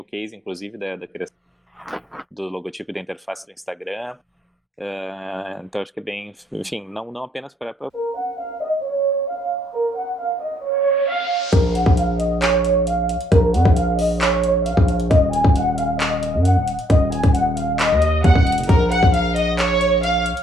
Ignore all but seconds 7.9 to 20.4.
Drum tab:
HH |--------------------------------|--------------------------------|x---x---x---x---x---x---x---x-x-|x---x---x---o---x---x---x---x-x-|
CP |--------------------------------|--------------------------------|----------------x---------------|----------------x---------------|
BD |--------------------------------|--------------------------------|o-----o-------------------------|o-----o-------------------o-----|

HH |x---x---x---x---x---x---x---x-x-|x---x-x-x---x---x---x---x---xxxx|x---x---x---x---x---x---x---x-x-|
CP |----------------x---------------|----------------x---------------|----------------x---------------|
BD |o-----o-------------------------|o-----o-----------------o-o-----|o-----o-------------------------|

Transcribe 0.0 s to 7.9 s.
o case, inclusive, da, da criação do logotipo da interface do Instagram. Uh, então acho que é bem, enfim, não, não apenas pra, pra